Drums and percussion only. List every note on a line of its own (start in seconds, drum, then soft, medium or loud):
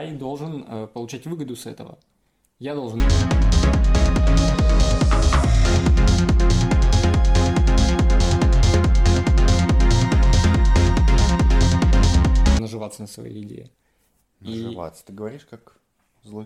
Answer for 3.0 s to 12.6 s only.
3.10 open hi-hat loud
3.21 closed hi-hat soft
3.31 kick loud
3.31 closed hi-hat medium
3.42 closed hi-hat medium
3.52 open hi-hat loud
3.63 closed hi-hat medium
3.73 kick loud
3.73 closed hi-hat medium
3.84 closed hi-hat soft
3.95 kick medium
3.95 open hi-hat loud
4.06 closed hi-hat medium
4.16 kick loud
4.16 closed hi-hat medium
4.27 closed hi-hat medium
4.37 open hi-hat loud
4.48 closed hi-hat medium
4.59 kick loud
4.59 closed hi-hat medium
4.69 closed hi-hat medium
4.80 open hi-hat loud
4.91 closed hi-hat medium
5.01 kick loud
5.01 closed hi-hat medium
5.12 clap medium
5.12 closed hi-hat medium
5.22 open hi-hat loud
5.33 clap loud
5.33 closed hi-hat medium
5.44 kick loud
5.44 closed hi-hat medium
5.44 crash loud
5.55 closed hi-hat medium
5.65 open hi-hat loud
5.76 closed hi-hat medium
5.86 kick loud
5.86 closed hi-hat medium
5.97 closed hi-hat medium
6.08 open hi-hat loud
6.18 closed hi-hat medium
6.29 kick loud
6.29 closed hi-hat medium
6.40 closed hi-hat medium
6.50 open hi-hat loud
6.61 closed hi-hat medium
6.71 kick loud
6.71 closed hi-hat medium
6.82 closed hi-hat medium
6.93 open hi-hat loud
7.03 closed hi-hat medium
7.14 kick loud
7.14 closed hi-hat medium
7.25 closed hi-hat medium
7.35 open hi-hat loud
7.46 closed hi-hat medium
7.56 kick loud
7.56 closed hi-hat medium
7.67 closed hi-hat medium
7.78 open hi-hat loud
7.89 closed hi-hat medium
7.99 kick loud
7.99 closed hi-hat medium
8.10 closed hi-hat medium
8.20 open hi-hat loud
8.31 closed hi-hat medium
8.42 kick loud
8.42 closed hi-hat medium
8.53 closed hi-hat medium
8.63 open hi-hat loud
8.74 closed hi-hat medium
8.84 kick loud
8.84 closed hi-hat medium
8.95 closed hi-hat medium
9.06 open hi-hat loud
9.16 closed hi-hat medium
9.27 kick loud
9.27 closed hi-hat medium
9.38 closed hi-hat medium
9.48 open hi-hat loud
9.59 closed hi-hat medium
9.69 kick loud
9.69 closed hi-hat medium
9.80 closed hi-hat medium
9.91 open hi-hat loud
10.01 closed hi-hat medium
10.12 kick loud
10.12 closed hi-hat medium
10.23 closed hi-hat medium
10.33 open hi-hat loud
10.44 closed hi-hat medium
10.54 kick loud
10.54 closed hi-hat medium
10.65 closed hi-hat medium
10.76 kick medium
10.76 open hi-hat loud
10.86 closed hi-hat medium
10.97 kick loud
10.97 closed hi-hat medium
11.08 closed hi-hat medium
11.18 open hi-hat loud
11.29 closed hi-hat medium
11.39 kick loud
11.39 closed hi-hat medium
11.50 closed hi-hat medium
11.61 open hi-hat loud
11.72 closed hi-hat medium
11.82 kick loud
11.82 closed hi-hat medium
11.93 closed hi-hat medium
12.03 open hi-hat loud
12.14 closed hi-hat medium
12.25 kick loud
12.25 closed hi-hat medium
12.35 closed hi-hat medium
12.46 open hi-hat loud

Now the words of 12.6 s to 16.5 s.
наживаться на своей идее. Наживаться. И... Ты говоришь как злой